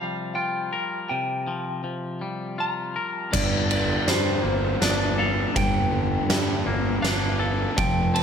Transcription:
0.00 0.73 C3 soft
0.00 1.46 F3 soft
0.00 1.85 G3 soft
0.00 0.35 F5 soft
0.35 2.22 F4 soft
0.35 1.08 G5 soft
0.73 2.59 A#4 soft
1.09 2.97 C3 soft
1.09 1.81 G5 soft
1.48 1.83 F3 soft
1.84 3.33 F3 soft
2.21 3.33 G3 soft
2.58 3.33 F4 soft
2.58 3.13 A#5 medium
2.96 3.33 A#4 soft
3.13 3.36 A5 medium
3.32 3.97 G1 medium
3.32 5.18 G2 medium
3.32 7.74 G3 medium
3.32 7.74 A#3 medium
3.32 7.74 D4 medium
3.32 8.23 A4 medium
3.32 3.71 D5 medium
3.32 kick medium
3.32 crash medium
3.69 5.56 D3 soft
3.69 4.08 D5 medium
3.69 ride soft
4.07 4.39 G2 medium
4.07 5.93 G3 soft
4.07 4.82 C5 medium
4.07 snare medium
4.07 ride soft
4.42 4.76 G1 medium
4.42 6.29 A#3 soft
4.81 5.45 G1 medium
4.81 6.67 D4 medium
4.81 5.21 D5 medium
4.81 snare medium
4.81 ride soft
5.18 7.39 A4 medium
5.18 5.56 F5 medium
5.55 6.19 G1 medium
5.55 7.41 G2 medium
5.55 7.01 G5 medium
5.55 kick medium
5.55 ride soft
5.91 7.77 D3 soft
6.29 6.61 G2 medium
6.29 7.77 G3 soft
6.29 snare medium
6.29 ride soft
6.66 6.98 G1 medium
6.66 7.78 A#3 medium
7.02 7.67 G1 medium
7.02 7.77 D4 medium
7.02 7.77 F5 medium
7.02 snare medium
7.02 ride soft
7.40 8.23 A4 medium
7.77 8.23 F1 medium
7.77 8.23 F3 medium
7.77 8.16 G5 medium
7.77 kick medium
7.77 ride soft
8.14 8.23 C4 medium
8.14 8.23 A5 medium
8.14 ride soft

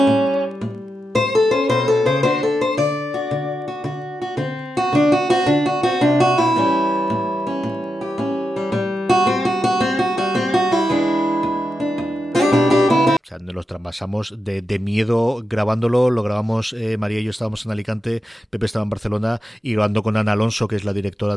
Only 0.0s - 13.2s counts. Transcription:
0.00 1.52 G3 soft
0.00 0.43 C#4 loud
0.07 0.57 A2 medium
0.61 1.12 A2 medium
1.15 1.65 A2 medium
1.15 1.33 C5 loud
1.35 1.52 A4 medium
1.51 2.22 C#4 soft
1.51 1.68 C5 medium
1.69 2.05 B2 medium
1.69 1.87 C5 loud
1.88 2.05 A4 medium
2.05 2.23 C#3 medium
2.05 2.22 C5 medium
2.23 2.74 D3 medium
2.23 4.38 D4 medium
2.23 2.43 F#4 medium
2.23 2.41 C5 loud
2.43 2.60 A4 medium
2.61 2.78 C5 medium
2.77 3.28 D3 medium
2.77 4.40 D5 loud
3.14 3.66 F#4 soft
3.31 3.82 D3 medium
3.68 3.84 F#4 soft
3.84 4.35 D3 medium
3.84 4.20 F#4 soft
4.21 4.37 F#4 soft
4.37 4.89 D3 medium
4.37 4.93 C4 medium
4.77 4.94 F#4 loud
4.93 5.44 D3 medium
4.93 5.12 D4 loud
5.12 5.29 F#4 medium
5.30 5.46 C4 medium
5.30 5.48 F#4 loud
5.46 5.98 D3 medium
5.46 5.65 D4 medium
5.66 5.82 F#4 medium
5.83 6.01 C4 soft
5.83 6.02 F#4 loud
6.01 6.38 C3 medium
6.01 6.20 D4 loud
6.20 6.38 F#4 loud
6.38 6.55 B2 medium
6.38 7.46 E4 loud
6.56 7.06 A2 medium
6.56 9.12 E3 medium
6.56 8.55 G3 medium
6.56 7.46 C#4 soft
7.10 7.60 A2 medium
7.47 8.18 C#4 medium
7.63 8.14 A2 medium
8.01 8.71 G4 soft
8.18 8.69 A2 medium
8.18 8.70 C#4 soft
8.56 8.71 G3 soft
8.72 9.23 A2 medium
8.72 10.16 G3 medium
9.09 9.27 F#4 loud
9.26 9.77 A2 medium
9.26 9.45 C4 loud
9.45 9.63 F#4 medium
9.64 9.81 F#4 loud
9.80 10.31 A2 medium
9.80 9.98 C4 loud
9.99 10.16 F#4 medium
10.17 10.70 G3 soft
10.17 10.35 F#4 medium
10.34 10.85 A2 medium
10.34 10.53 C4 loud
10.54 10.72 F#4 loud
10.71 10.89 G3 soft
10.71 11.80 E4 loud
10.89 11.40 E2 medium
10.89 13.04 E3 medium
10.89 12.34 G#3 medium
10.89 11.80 D4 medium
11.43 11.93 E2 medium
11.80 12.33 D4 medium
11.98 12.48 E2 medium
12.34 13.04 G#3 soft
12.34 12.51 D4 medium
12.34 12.52 G4 loud
12.52 12.87 B2 medium
12.52 12.69 D4 medium
12.52 12.70 G4 medium
12.70 12.88 D4 medium
12.70 12.88 G4 loud
12.89 13.06 C#3 medium
12.89 13.06 B3 medium
12.89 13.06 E4 medium
13.06 13.17 D3 medium
13.06 13.17 C4 medium
13.06 13.17 E4 loud

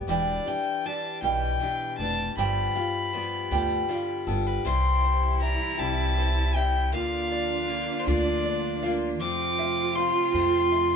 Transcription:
0.00 0.11 D4 medium
0.00 0.85 G4 medium
0.00 2.00 B4 medium
0.08 0.38 E1 medium
0.08 0.46 E2 medium
0.08 0.47 B2 medium
0.08 0.47 E3 medium
0.08 0.47 G3 medium
0.08 0.46 D4 medium
0.08 1.22 G4 medium
0.08 0.45 G4 medium
0.08 0.49 D5 medium
0.46 0.83 E3 soft
0.46 0.84 G3 soft
0.46 0.85 D4 soft
0.46 1.61 E4 medium
0.46 0.85 G4 soft
0.46 0.87 G5 medium
0.84 1.23 E3 medium
0.84 1.22 G3 medium
0.84 1.99 D4 medium
0.84 1.21 D4 medium
0.84 1.21 G4 medium
0.84 1.22 A5 medium
1.22 1.52 B1 loud
1.22 1.62 E2 soft
1.22 1.62 B2 soft
1.22 1.59 E3 medium
1.22 1.60 G3 soft
1.22 1.61 D4 medium
1.22 1.61 G4 medium
1.22 2.37 G4 medium
1.22 1.95 G5 medium
1.60 1.99 E3 medium
1.60 1.99 G3 medium
1.60 1.99 D4 medium
1.60 2.38 E4 medium
1.60 1.98 G4 medium
1.98 2.29 F1 medium
1.98 2.38 G3 soft
1.98 2.38 D4 medium
1.98 2.38 D4 soft
1.98 2.37 G4 medium
1.98 2.33 B4 medium
1.98 2.34 A5 medium
2.02 2.38 E3 soft
2.37 2.67 G1 medium
2.37 2.76 G2 medium
2.37 2.76 D3 medium
2.37 2.76 F3 medium
2.37 2.76 G3 medium
2.37 2.76 B3 medium
2.37 3.51 G4 medium
2.37 2.74 G4 medium
2.37 4.24 B5 medium
2.75 3.12 F3 soft
2.75 3.13 G3 soft
2.75 3.14 B3 soft
2.75 3.88 F4 medium
2.75 4.62 F4 medium
2.75 3.14 G4 soft
3.13 3.51 F3 medium
3.13 3.51 G3 medium
3.13 4.27 B3 medium
3.13 3.50 B3 medium
3.13 3.50 G4 medium
3.51 3.81 D2 loud
3.51 3.90 G2 medium
3.51 3.90 D3 medium
3.51 3.87 F3 medium
3.51 3.88 G3 medium
3.51 3.89 B3 medium
3.51 3.89 G4 medium
3.51 4.66 G4 medium
3.88 4.27 F3 medium
3.88 4.27 G3 medium
3.88 4.27 B3 medium
3.88 4.66 F4 medium
3.88 4.26 G4 medium
4.27 4.57 G1 medium
4.27 4.65 F3 soft
4.27 4.64 G3 soft
4.27 4.66 B3 medium
4.27 4.65 G4 medium
4.27 4.47 A4 medium
4.47 4.66 B4 medium
4.65 5.54 C2 medium
4.65 5.41 C3 medium
4.65 6.91 C3 medium
4.65 6.91 E3 medium
4.65 5.40 E3 medium
4.65 6.91 G3 medium
4.65 5.41 G3 medium
4.65 5.42 C4 medium
4.65 6.91 E4 medium
4.65 6.95 E4 loud
4.65 5.42 E4 medium
4.65 5.42 G4 medium
4.65 5.38 C6 medium
5.04 6.17 C5 medium
5.41 5.79 E3 medium
5.41 5.78 G3 medium
5.41 5.78 C4 medium
5.41 5.77 G4 medium
5.41 6.55 E5 medium
5.41 5.81 A#5 medium
5.78 6.93 C2 medium
5.78 6.56 C3 medium
5.78 6.56 E3 medium
5.78 6.55 G3 medium
5.78 6.54 C4 medium
5.78 6.94 E4 medium
5.78 6.52 G4 medium
5.78 6.57 A5 medium
6.18 6.94 C5 medium
6.54 6.93 G3 soft
6.54 6.93 C4 soft
6.54 6.92 G4 soft
6.54 6.94 E5 medium
6.54 6.93 G5 medium
6.92 7.82 D2 medium
6.92 9.18 D3 medium
6.92 7.66 D3 medium
6.92 10.95 F3 medium
6.92 9.18 A#3 medium
6.92 7.67 A#3 medium
6.92 9.22 D4 loud
6.92 7.68 D4 medium
6.92 9.18 F4 medium
6.92 8.07 F4 medium
6.92 7.70 F4 medium
6.92 8.01 F5 medium
7.32 8.44 D5 medium
7.67 8.06 D3 medium
7.67 8.07 A#3 medium
7.67 8.07 D4 medium
7.67 8.06 F4 medium
7.99 8.08 C5 medium
8.06 9.20 D2 medium
8.06 8.84 D3 medium
8.06 8.84 A#3 medium
8.06 8.83 D4 medium
8.06 8.82 F4 medium
8.06 9.21 F4 medium
8.06 8.92 D5 loud
8.46 9.21 D5 medium
8.82 9.21 A#3 soft
8.82 9.21 D4 medium
8.82 9.21 F4 medium
8.82 9.21 F5 medium
9.20 10.09 F2 medium
9.20 10.95 C3 medium
9.20 9.95 F3 medium
9.20 10.95 A3 medium
9.20 9.96 A3 medium
9.20 10.95 C4 medium
9.20 9.97 C4 medium
9.20 10.95 F4 loud
9.20 9.97 D6 loud
9.59 10.71 E5 medium
9.95 10.34 F3 medium
9.95 10.34 A3 medium
9.95 10.33 C4 medium
9.95 10.95 F5 medium
9.95 10.32 C6 loud
10.33 10.95 F2 loud
10.33 10.95 F3 medium
10.33 10.95 A3 medium
10.33 10.95 C4 medium
10.33 10.95 C6 loud
10.72 10.95 E5 medium

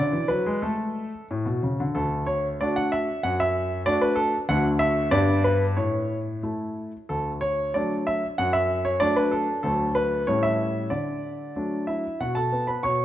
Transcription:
0.00 0.11 D3 medium
0.00 0.29 D5 medium
0.12 0.28 E3 medium
0.28 0.45 F#3 medium
0.28 0.59 B4 medium
0.46 0.62 G#3 medium
0.62 1.10 A3 medium
0.62 1.24 A4 medium
1.31 1.45 A2 medium
1.45 1.61 B2 medium
1.63 1.78 C#3 soft
1.80 1.95 D3 medium
1.95 2.58 D2 medium
1.95 2.24 A4 medium
2.27 2.46 C#5 medium
2.61 3.06 A3 soft
2.61 3.06 D4 soft
2.61 3.07 F#4 soft
2.61 2.76 D5 medium
2.76 2.92 F#5 medium
2.92 3.20 E5 medium
3.23 3.84 F#2 medium
3.23 3.39 F#5 medium
3.40 3.82 E5 medium
3.86 4.31 A3 soft
3.86 4.32 D4 medium
3.86 4.32 F#4 medium
3.86 4.01 D5 medium
4.01 4.17 B4 medium
4.15 4.35 A4 medium
4.49 5.10 D2 medium
4.49 5.09 A3 soft
4.49 5.09 D4 soft
4.49 5.09 F#4 soft
4.49 4.68 F#5 medium
4.79 5.08 E5 loud
5.11 5.75 G2 medium
5.11 5.73 B3 soft
5.11 5.73 D4 soft
5.11 5.74 G4 soft
5.11 5.41 D5 loud
5.44 5.64 B4 medium
5.77 6.41 A2 medium
5.77 6.16 C#5 medium
6.43 6.91 A3 soft
6.43 6.91 E4 soft
7.09 7.72 D2 soft
7.09 7.29 A4 medium
7.41 7.74 C#5 medium
7.74 8.21 F#3 soft
7.74 8.20 A3 soft
7.74 8.21 D4 soft
7.74 7.93 D5 medium
8.07 8.26 E5 medium
8.38 9.00 F#2 medium
8.38 8.54 F#5 medium
8.53 8.85 E5 medium
8.85 9.01 C#5 medium
9.00 9.46 F#3 soft
9.00 9.46 A3 soft
9.00 9.46 D4 medium
9.00 9.16 D5 medium
9.16 9.32 B4 medium
9.31 9.61 A4 medium
9.63 10.24 D2 medium
9.63 10.22 F#3 soft
9.63 10.22 A3 soft
9.63 10.23 D4 soft
9.63 9.94 A4 medium
9.95 10.26 B4 medium
10.27 10.89 A2 medium
10.27 10.87 G3 soft
10.27 10.87 A3 soft
10.27 10.88 C#4 soft
10.27 10.42 C#5 medium
10.43 10.91 E5 medium
10.90 11.54 D3 soft
10.90 11.84 D5 medium
11.56 12.03 F#3 soft
11.56 12.03 A3 soft
11.56 12.03 D4 soft
11.87 12.18 E4 soft
11.87 12.20 E5 medium
12.20 12.51 B2 medium
12.20 12.36 F#4 soft
12.20 12.37 F#5 medium
12.35 12.66 A4 medium
12.35 12.68 A5 medium
12.52 12.83 B3 soft
12.67 12.83 B4 soft
12.67 12.84 B5 medium
12.83 13.05 B2 soft
12.83 13.05 C#5 medium
12.83 13.03 C#6 medium

